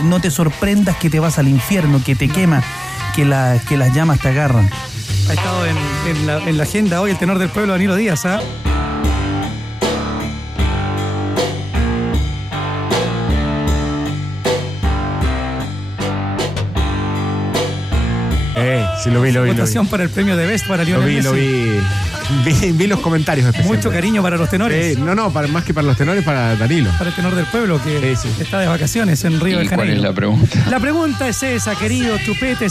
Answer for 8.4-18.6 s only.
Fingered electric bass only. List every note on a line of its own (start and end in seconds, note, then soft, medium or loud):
8.40 8.63 D1 medium
8.65 9.01 D1 medium
9.03 9.40 G1 loud
9.42 9.78 D1 medium
9.81 10.17 D1 loud
10.20 10.56 D1 medium
10.59 11.32 G1 loud
11.36 11.72 G1 medium
11.74 12.10 A#1 loud
12.13 12.49 G1 medium
12.50 12.87 G1 medium
12.91 13.26 A#1 medium
13.29 14.02 D2 medium
14.05 14.41 G1 medium
14.44 14.80 G1 medium
14.83 15.19 G1 medium
15.21 15.57 C2 loud
15.59 15.95 G1 medium
15.98 16.34 G1 medium
16.36 16.73 G1 medium
16.77 17.49 G1 medium
17.52 17.88 G1 medium
17.91 18.27 A#1 medium
18.31 18.55 G1 medium